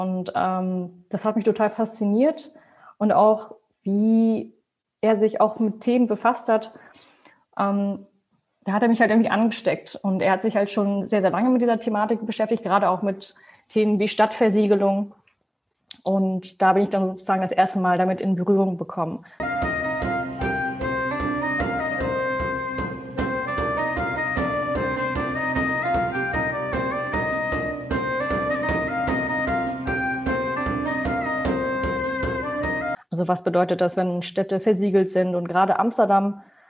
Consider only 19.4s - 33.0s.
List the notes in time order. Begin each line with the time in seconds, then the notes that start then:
Already playing: C3
19.42 F4 F5, frame drum
19.61 D#4 D#5, frame drum
19.80 D#5
19.84 D#4
20.00 F5, frame drum
20.04 F4
20.39 G4 G5, frame drum
20.61 frame drum
20.79 C4 C5, frame drum
21.11 D4 D5
21.20 frame drum
21.42 D#4 D#5
21.58 F4 F5, frame drum
21.78 D#4 D#5, frame drum
21.92 D4
21.97 C4 C5, frame drum
22.01 C5
22.20 frame drum
22.40 frame drum
22.78 frame drum
23.15 C3 C4 C5, riq, frame drum
23.46 D4 D5
23.58 frame drum
23.75 D#4 D#5, riq
23.96 F4 F5, frame drum
24.15 D#4 D#5, frame drum
24.35 D4 D5, riq, frame drum
24.75 C4 C5, frame drum
24.96 C4 C5, riq
25.15 D4 D5, frame drum
25.35 D#4 D#5, frame drum
25.54 D#4 D#5, riq, frame drum
25.83 F4 F5
25.94 frame drum
26.12 G4 G5, riq
26.33 D#4 D#5, frame drum
26.52 D5, frame drum
26.73 C4 C5, riq, frame drum
26.92 D4 D5, frame drum
27.12 D#4 D#5, riq, frame drum
27.33 riq
27.52 D4, riq, frame drum
27.90 C3 C4 C5, riq, frame drum
28.20 D4 D5
28.30 frame drum
28.50 D#5, riq
28.55 D5
28.63 D#4 D#5
28.69 frame drum
28.88 F5, frame drum
29.07 D#4 D#5, riq, frame drum
29.28 D#4 D#5
29.47 F4 F5, frame drum
29.67 riq
29.87 G4 G5, frame drum
30.07 frame drum
30.26 C4 C5, riq, frame drum
30.56 D4 D5
30.66 frame drum
30.85 D#4 D#5, riq
31.05 F4 F5, frame drum
31.25 D#4 D#5, frame drum
31.37 D4
31.45 C4 C5, riq, frame drum
31.65 riq
31.83 frame drum
32.04 riq
32.23 riq, frame drum
32.42 D4 D5, frame drum
32.62 C3 D#4 D#5, frame drum
32.81 F5, frame drum